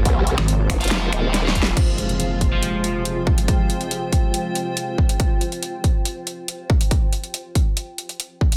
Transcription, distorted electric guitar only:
\new Staff \with { instrumentName = "Distorted electric guitar" } { \time 4/4 \key f \minor \tempo 4 = 140 r4. r16 <f' c'' f''>4. <f' c'' f''>16 r8 | r4. r16 <f' c'' f''>4.~ <f' c'' f''>16 <f' c'' f''>16 r16 | r1 | r1 |
r1 | }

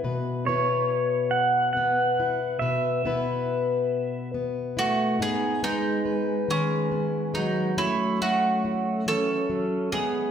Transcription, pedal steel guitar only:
\new Staff \with { instrumentName = "Pedal steel guitar" } { \time 6/8 \key gis \phrygian \tempo 4. = 47 r8 cis''4 fis''8 fis''4 | e''2 r8 a8 | b8 gis4 gis4 fis8 | a8 a4 cis'4 b8 | }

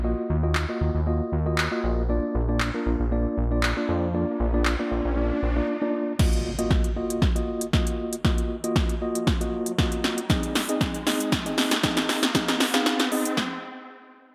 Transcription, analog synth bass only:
\new Staff \with { instrumentName = "Analog synth bass" } { \clef bass \time 4/4 \key ees \dorian \tempo 4 = 117 bes,,8 ees,4 ees,16 ees,8. ees,4 bes,,8~ | bes,,8 bes,,4 bes,,16 bes,,8. bes,,4 f,8~ | f,8 bes,,4 bes,,16 bes,,8. bes,,8 r4 | r1 |
r1 | r1 | r1 | }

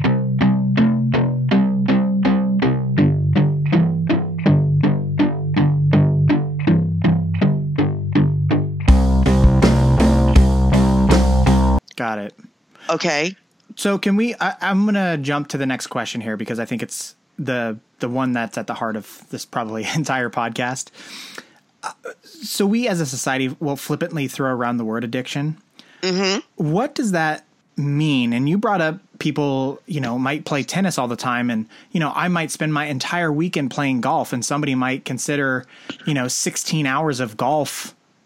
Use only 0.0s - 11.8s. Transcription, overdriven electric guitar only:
\new Staff \with { instrumentName = "Overdriven electric guitar" } { \clef bass \time 4/4 \key c \dorian \tempo 4 = 82 <c g>8 <c g>8 <c a>8 <c a>8 <c g>8 <c g>8 <c g>8 <c g>8 | <g, d>8 <g, d>8 <g, e>8 <g, e>8 <g, d>8 <g, d>8 <g, d>8 <g, d>8 | <g, d>8 <g, d>8 <g, e>8 <g, e>8 <g, d>8 <g, d>8 <g, d>8 <g, d>8 | <c g>8 <c g>8 <c a>8 <c a>8 <c g>8 <c g>8 <c g>8 <c g>8 | }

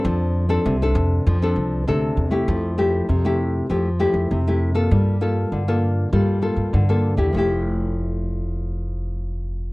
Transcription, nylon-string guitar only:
\new Staff \with { instrumentName = "Nylon-string guitar" } { \time 4/4 \key f \major \tempo 4 = 99 << { <c' d' a'>8. <c' d' a'>8 <c' d' a'>4 <c' d' a'>8. <c' d' a'>8. <a e' g'>16~ | <a e' g'>8 <a e' g'>8 r16 <a e' g'>8. <a e' g'>16 r16 <a e' g'>8. <a e' g'>8 <bes f' a'>16~ | <bes f' a'>8 <bes f' a'>8. <bes f' a'>8. <bes f' a'>8 <bes f' a'>8. <bes f' a'>8 <a e' g'>16~ | <a e' g'>8 r2. r8 | } \\ { f4 c4 f4 c4 | f4 c4 f4 c4 | g4 d4 g4 d4 | <f a e' g'>1 | } >> }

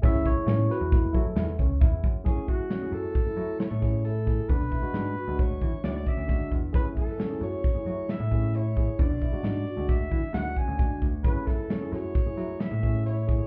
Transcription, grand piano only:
\new Staff \with { instrumentName = "Grand piano" } { \time 5/4 \key fis \minor \tempo 4 = 134 cis'8 e'8 cis'8 fis'4 e'8 e'8 cis'8 e'4 | cis'8 e'8 cis'8 fis'4 e'8 e'8 cis'8 e'4 | d'8 e'8 d'8 fis'4 e'8 e'8 cis'8 d'4 | cis'8 e'8 cis'8 fis'4 e'8 e'8 cis'8 e'4 |
d'8 e'8 d'8 fis'4 e'8 e'8 cis'8 d'4 | cis'8 e'8 cis'8 fis'4 e'8 e'8 cis'8 e'4 | }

